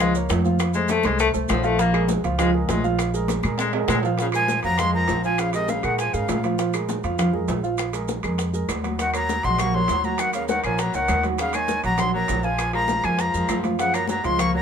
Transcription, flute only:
4.20 4.26 F5 medium
4.35 4.62 G#5 loud
4.64 4.81 A#5 loud
4.79 4.94 C6 loud
4.94 5.22 A#5 loud
5.25 5.41 G#5 medium
5.40 5.53 F5 medium
5.54 5.71 D#5 medium
5.70 5.85 F5 medium
5.84 5.99 F#5 medium
5.99 6.15 G#5 medium
6.14 6.44 F5 medium
8.99 9.13 F#5 medium
9.14 9.46 A#5 medium
9.45 9.61 C6 medium
9.60 9.76 C#6 medium
9.74 10.06 C6 loud
10.05 10.21 A#5 medium
10.20 10.33 F#5 loud
10.34 10.48 F5 medium
10.49 10.63 F#5 medium
10.64 10.81 G#5 medium
10.80 10.96 A#5 medium
10.95 11.24 F#5 medium
11.40 11.56 F5 medium
11.54 11.84 G#5 loud
11.85 12.02 A#5 loud
12.00 12.14 C6 medium
12.15 12.46 A#5 medium
12.44 12.74 G#5 medium
12.74 13.06 A#5 loud
13.05 13.22 G#5 loud
13.20 13.57 A#5 medium
13.79 13.96 F#5 medium
13.94 14.09 A#5 medium
14.10 14.27 A#5 medium
14.25 14.41 C6 loud
14.40 14.54 C#6 medium
14.55 14.61 A#5 loud

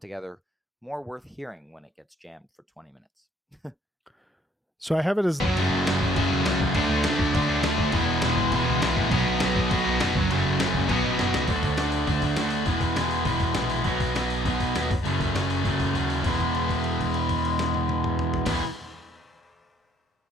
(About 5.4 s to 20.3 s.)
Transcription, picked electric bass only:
5.43 5.55 F#1 medium
5.56 5.69 F#1 loud
5.71 5.84 F#1 medium
5.87 5.99 F#1 loud
6.02 6.14 F#1 medium
6.16 6.28 F#1 medium
6.31 6.43 E1 loud
6.47 6.58 C#2 medium
6.60 6.73 C#2 medium
6.75 6.87 D2 loud
6.90 7.02 D2 medium
7.05 7.17 D2 loud
7.20 7.32 D2 medium
7.34 7.47 D3 medium
7.49 7.61 D2 loud
7.63 7.76 D2 medium
7.79 7.91 D2 medium
7.93 8.05 E1 loud
8.08 8.21 E1 loud
8.23 8.35 E1 loud
8.37 8.50 E1 medium
8.52 8.64 E1 loud
8.69 8.81 C#2 loud
8.83 8.95 B1 medium
8.97 9.09 A#1 medium
9.11 9.24 B1 loud
9.27 9.39 B1 loud
9.43 9.54 B1 loud
9.55 9.68 B1 medium
9.71 9.83 B2 medium
9.86 9.98 B1 loud
10.02 10.14 F1 loud
10.16 10.28 F#1 medium
10.31 10.43 F#1 loud
10.45 10.57 F#1 loud
10.60 10.72 F#1 loud
10.75 10.87 F#1 medium
10.90 11.02 B1 loud
11.06 11.17 A1 loud
11.21 11.32 F#1 medium
11.35 11.47 C#2 medium
11.48 11.61 D2 loud
11.63 11.76 D2 medium
11.79 12.05 D2 medium
12.08 12.21 D2 medium
12.22 12.36 D2 medium
12.38 12.64 D2 medium
12.66 12.79 E1 medium
12.81 12.94 E1 medium
12.96 13.23 E1 medium
13.26 13.39 E1 medium
13.40 13.54 E1 medium
13.55 13.82 A#1 medium
13.85 13.99 B1 medium
14.00 14.13 B1 medium
14.16 14.42 B1 medium
14.45 14.59 B1 medium
14.60 14.74 B1 medium
14.77 14.89 D#2 medium
14.90 15.04 F#1 medium
15.05 15.18 F#1 medium
15.20 15.34 F#1 medium
15.34 15.61 F#1 medium
15.65 15.78 F#1 medium
15.80 15.93 F#1 medium
15.94 16.21 D#2 medium
16.25 18.39 E1 medium
18.47 18.59 E1 medium

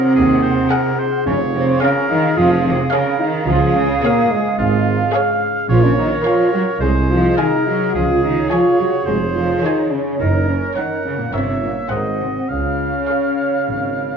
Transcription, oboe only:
0.00 0.14 A#4 medium
0.15 0.42 G#4 medium
0.43 0.70 C5 medium
0.70 1.01 A#4 medium
0.99 1.26 C5 medium
1.27 1.81 C#5 medium
1.82 2.39 A#4 medium
2.38 2.91 G#4 medium
2.92 3.27 A#4 medium
3.48 4.54 G#4 medium
4.59 5.13 F4 medium
5.14 5.68 F5 medium
5.69 6.24 C#5 medium
6.25 6.80 C#5 medium
6.80 7.36 C5 medium
7.37 7.93 A#4 medium
7.95 8.49 G#4 medium
8.50 9.08 C#5 medium
9.06 9.91 C5 medium
10.19 10.72 A#4 medium
10.77 11.32 F#5 medium
11.34 11.90 E5 medium
11.91 12.51 D#5 soft
12.49 14.16 F5 medium

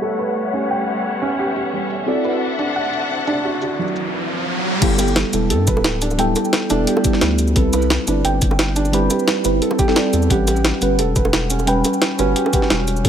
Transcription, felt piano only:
0.00 1.73 G3 medium
0.00 1.39 G4 medium
0.00 0.18 A4 medium
0.19 0.35 B4 medium
0.53 0.70 C#4 medium
0.71 0.80 G5 medium
1.22 1.32 C#4 medium
1.39 1.54 G4 medium
1.56 1.72 G4 medium
1.73 1.90 G3 medium
2.07 2.24 A4 medium
2.25 2.41 B4 medium
2.59 2.75 D4 medium
2.76 2.86 F#5 medium
3.27 3.37 D4 loud
3.45 3.60 F#4 medium
3.62 3.77 F#4 medium
3.79 3.95 F#3 medium
4.82 4.97 G4 medium
4.99 5.14 G4 medium
5.16 5.32 G3 medium
5.50 5.67 A4 medium
5.68 5.84 B4 medium
6.02 6.18 D4 medium
6.19 6.29 G5 medium
6.70 6.80 D4 loud
6.88 7.03 G4 medium
7.05 7.20 G4 medium
7.22 7.38 G3 medium
7.56 7.73 A4 medium
7.73 7.90 B4 medium
8.08 8.24 D4 medium
8.25 8.34 G5 medium
8.76 8.86 D4 loud
8.93 9.09 G4 medium
9.11 9.26 G4 medium
9.28 9.44 G3 medium
9.62 9.78 A4 medium
9.79 9.95 G4 loud
9.96 10.12 D5 medium
10.13 10.29 A4 medium
10.30 10.46 G4 medium
10.47 10.63 G4 medium
10.64 10.81 G3 medium
10.99 11.15 A4 medium
11.16 11.32 B4 medium
11.50 11.67 C#4 medium
11.67 11.77 G5 medium
12.19 12.29 C#4 loud
12.36 12.52 G4 medium
12.53 12.69 G4 medium
12.70 12.87 G3 medium
13.05 13.09 A4 medium

